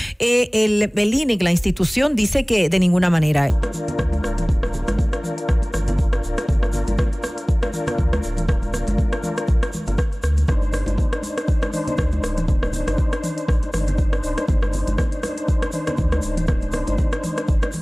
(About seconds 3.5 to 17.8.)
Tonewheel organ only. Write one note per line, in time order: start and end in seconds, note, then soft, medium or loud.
3.50 3.71 D4 medium
3.50 3.71 F4 medium
3.50 3.71 A#4 medium
3.74 4.46 D4 medium
3.74 4.46 F4 medium
3.74 4.46 A#4 medium
4.49 5.71 D4 medium
4.49 5.71 F4 medium
4.49 5.71 A#4 medium
5.74 6.46 D4 medium
5.74 6.46 F4 medium
5.74 6.46 A#4 medium
6.49 7.71 D4 medium
6.49 7.71 F4 medium
6.49 7.71 A#4 medium
7.73 8.46 D4 medium
7.73 8.46 F4 medium
7.73 8.46 A#4 medium
8.48 9.71 D4 medium
8.48 9.71 F4 medium
8.48 9.71 A#4 medium
9.88 10.01 D4 medium
9.88 10.01 F4 medium
9.88 10.01 A#4 medium
10.48 11.71 D4 medium
10.48 11.71 D#4 medium
10.48 11.71 C5 medium
11.73 12.46 D4 medium
11.73 12.46 D#4 medium
11.73 12.46 C5 loud
12.48 13.71 D4 medium
12.48 13.71 D#4 medium
12.48 13.71 C5 medium
13.73 14.46 D4 medium
13.73 14.46 D#4 medium
13.73 14.46 C5 loud
14.48 15.71 D4 medium
14.48 15.71 D#4 medium
14.48 15.71 C5 medium
15.74 16.46 D4 medium
15.74 16.46 D#4 medium
15.74 16.46 C5 loud
16.48 17.71 D4 medium
16.48 17.71 D#4 medium
16.48 17.71 C5 medium